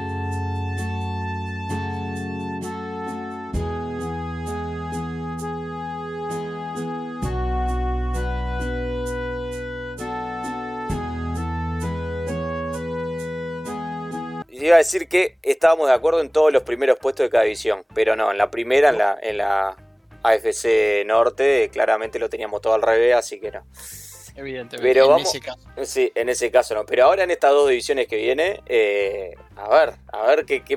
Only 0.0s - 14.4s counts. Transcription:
Already playing: F#2 C#3 F#3 A3 C#4 F#4 A5
0.09 shaker
0.32 shaker
0.55 shaker
0.76 F#3 A3 C#4 F#4, shaker
1.01 shaker
1.47 shaker
1.69 F#2 C#3 F#3 A3 C#4 F#4, shaker
1.93 shaker
2.16 shaker
2.40 shaker
2.61 F#3 A3 C#4 F#4 A4, shaker
3.06 F#3 A3 C#4 F#4, shaker
3.31 shaker
3.53 E2 B2 E3 G#3 B3 G#4, shaker
3.99 E3 G#3 B3 G#4, shaker
4.46 E3 G#3 B3 G#4, shaker
4.92 E3 G#3 B3 G#4, shaker
5.39 G#4, shaker
6.29 E3 G#3 B3 G#4, shaker
6.75 E3 G#3 B3 G#4, shaker
7.22 B1 B2 F#3 B3 D4 F#4, shaker
7.68 B3 D4 F#4, shaker
8.14 F#3 B3 D4 F#4 B4, shaker
8.59 B3 D4 F#4, shaker
9.06 shaker
9.52 shaker
9.98 F#3 B3 D4 F#4 A4, shaker
10.44 B3 D4 F#4, shaker
10.89 E2 B2 E3 G#3 B3 G#4, shaker
11.35 E3 B3 A4, shaker
11.80 E3 G#3 B3 B4, shaker
11.85 G#4
12.27 E3 G#3 B3 G#4 C#5, shaker
12.73 B4, shaker
13.19 shaker
13.65 E3 G#3 B3 G#4, shaker
14.11 E3 G#3 B3 G#4, shaker

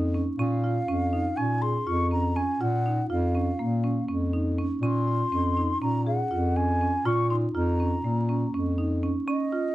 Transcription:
Already playing: F2
0.15 C#4
0.38 A#2 C#4 F5
0.64 F4
0.87 F2 C#4
1.13 D#4
1.37 A#2 C#4 G#5
1.62 G#4 C6
1.86 F2 F4 C#6
2.11 C#4 A#5
2.36 C#4 G#5
2.61 A#2 F4 F#5
2.86 D#4
3.10 F2 F4 F5
3.35 C#4
3.58 A#2 A#3
3.84 C#4
4.08 F2 C#4
4.33 D#4
4.58 C#4
4.82 A#2 C#4 C6
5.08 F4
5.32 F2 C#4
5.57 D#4
5.81 A#2 C#4 A#5
6.06 G#4 F#5
6.31 F2 F4
6.56 C#4 G#5
6.81 C#4
7.05 A#2 F4 C#6
7.30 D#4 C6
7.55 F2 F4 A#5
7.80 C#4
8.03 A#2 A#3
8.29 C#4
8.52 F2 C#4
8.78 D#4
9.03 C#4
9.27 C#4 D#5
9.52 F4

